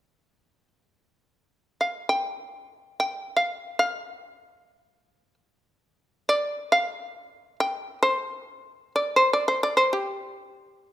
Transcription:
shamisen
Already playing: G5
1.81 F5
2.09 G5
3.00 G5
3.37 F5
3.79 F5
4.07 F#5
4.25 G5
6.29 D5
6.72 F5
7.60 G5
8.03 C5
8.96 D5
9.16 C5
9.33 D5
9.48 C5
9.63 D5
9.77 C5
9.93 G4

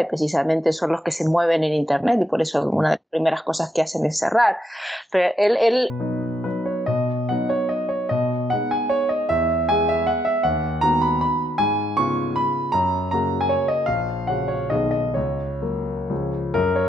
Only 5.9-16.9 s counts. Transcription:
grand piano
Already playing: B2 B4
6.00 F#3 B3 D#4
6.44 F#3 B3 D#4 B4
6.66 C#5
6.86 B2 D#5
7.29 F#3 B3 D#4 F#5
7.49 C#5
7.69 D#5
7.89 C#5
8.09 B2 D#5
8.50 G#3 B3 D#4 F#5
8.71 G#5
8.89 C#5
9.09 D#5
9.29 E2 E5
9.69 G#3 B3 G#4 G#5
9.89 E5
10.07 F#5
10.25 E5
10.43 D#2 F#5
10.81 D#3 B3 F#4 A#5
11.02 B5
11.21 B5
11.58 G#2 G#5
11.97 C#3 B3 F4 C#6
12.36 B5
12.72 F#2 A#5
13.11 C#3 A#3 F#4 A#5
13.41 G#5
13.49 C#5
13.68 D#5
13.86 A#1 F5
14.27 C#3 C#4 F#4 F#5
14.48 C#5
14.70 B1 D#3 B3 G#4 D#5
14.91 D#5
15.14 C#2 C#5
15.62 F#3 A#3 A#4
16.09 C#2 F3 C#4 G#4
16.54 F#2 A#4
16.76 C#5

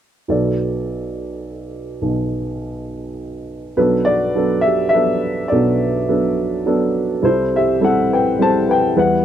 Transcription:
upright piano
0.28 B1 B2 F#3 B3 A4 D5
2.02 B1 B2
3.77 B1 B2 F#3 B3 D4 A4 B4
4.05 F#4 D5
4.35 F#3 B3 D4 A4
4.61 G4 E5
4.89 F#3 E5
4.93 B3 D4 A4 B4
5.48 B1 F#3 B3 D4 D5
5.52 B2 F#4 A4
6.09 F#3 B3 D4 A4
6.66 F#3 B3 D4 A4
7.22 C2 C3 G3 C4 E4 A4 C5
7.56 G4 E5
7.80 G3 C4 E4 A4 F#5
7.84 A4
8.13 B4 G5
8.39 G3 C4 E4 A4 C5 A5
8.69 B4 G5
8.96 E2 E3 G3 B3 E4 B4 F#5

